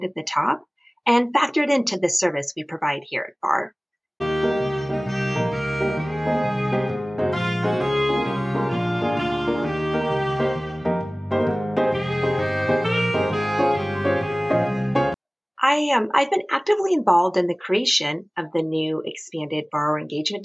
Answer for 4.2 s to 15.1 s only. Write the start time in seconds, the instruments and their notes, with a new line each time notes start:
Already playing: fingered electric bass D#2, upright piano D#3, saxophone section A#3 D#4 G4
4.43 upright piano G3 A#3 D#4 A#4
4.50 upright piano G3 A#3 D#4 G4
4.60 fingered electric bass C#2
4.89 upright piano G3 A#3 D#4 G4, saxophone section D#4
5.06 fingered electric bass C2, saxophone section A#3 D#4 G4
5.35 fingered electric bass A#1, upright piano G3 A#3 D#4 A#4
5.52 fingered electric bass C#2, saxophone section D#4 G4 A#4
5.80 upright piano G3 A#3 D#4 G4
5.89 upright piano G3 A#3 D#4 G4
5.97 fingered electric bass D#2, upright piano D#3, saxophone section C4 D#4 G#4
6.26 upright piano G#3 C4 D#4 G#4
6.34 upright piano G#3 C4 D#4 G#4
6.44 fingered electric bass C2
6.72 upright piano G#3 C4 D#4 G4
6.88 fingered electric bass G#1, upright piano G#2
7.18 fingered electric bass F#1, upright piano G#3 C4 D#4 F#4
7.34 fingered electric bass A#1, saxophone section F4
7.64 upright piano G#3 C4 D#4 G#4, saxophone section F#4
7.72 upright piano G#3 C4 D#4 F#4
7.79 fingered electric bass C#2, upright piano C#3, saxophone section C#4 F4 G#4
8.09 upright piano G#3 C#4 F4 G#4
8.16 upright piano G#3 C#4 F4 A#4
8.24 fingered electric bass C2, saxophone section C#4 G4
8.54 upright piano G#3 C#4 F4 A#4
8.70 fingered electric bass A#1, upright piano A#2, saxophone section G#3 D4 F4
9.01 fingered electric bass G#1, upright piano A#3 D4 F4 G#4
9.17 fingered electric bass D2, saxophone section G#3 D4 F4
9.47 upright piano A#3 D4 F4 A#4
9.54 upright piano A#3 D4 F4 G#4
9.63 fingered electric bass D#2, upright piano D#3, saxophone section A#3 D#4 G4
9.93 upright piano A#3 D#4 G4 A#4
10.00 upright piano A#3 D#4 G4 A#4
10.10 fingered electric bass C#2
10.39 upright piano A#3 D#4 G4 C5
10.55 fingered electric bass D#2
10.85 fingered electric bass F2, upright piano A#3 D#4 G4 A#4
11.01 fingered electric bass G1
11.31 upright piano A#3 D#4 G4 C5
11.39 upright piano A#3 D#4 G4 A#4
11.47 fingered electric bass G#1, upright piano G#2
11.77 upright piano C4 D#4 G4 G#4 C5
11.92 fingered electric bass F1, saxophone section C4 D#4 G#4
12.23 upright piano C4 D#4 G4 G#4 C5
12.38 fingered electric bass G1, saxophone section D#4 G4 C5
12.68 fingered electric bass G#1, upright piano C4 D#4 G4 G#4 C5, saxophone section C5
12.84 fingered electric bass A#1, saxophone section D#4 G4 A#4
13.14 fingered electric bass G1, upright piano C4 D#4 G4 G#4 C5
13.29 fingered electric bass G#1, upright piano G#2, saxophone section C4 F4 G#4
13.59 upright piano C#4 F4 G#4 C5 C#5
13.75 fingered electric bass G1, saxophone section C4 C#4 G4
14.04 upright piano C#4 F4 G#4 C5 C#5
14.21 fingered electric bass G#1, saxophone section C4 F4 G#4
14.50 fingered electric bass A#1, upright piano C#4 F4 G#4 C5 D#5
14.67 fingered electric bass C2
14.95 fingered electric bass C#2, upright piano C#4 F4 G#4 C5 C#5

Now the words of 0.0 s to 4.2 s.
at the top and factored into the service we provide here at FAR.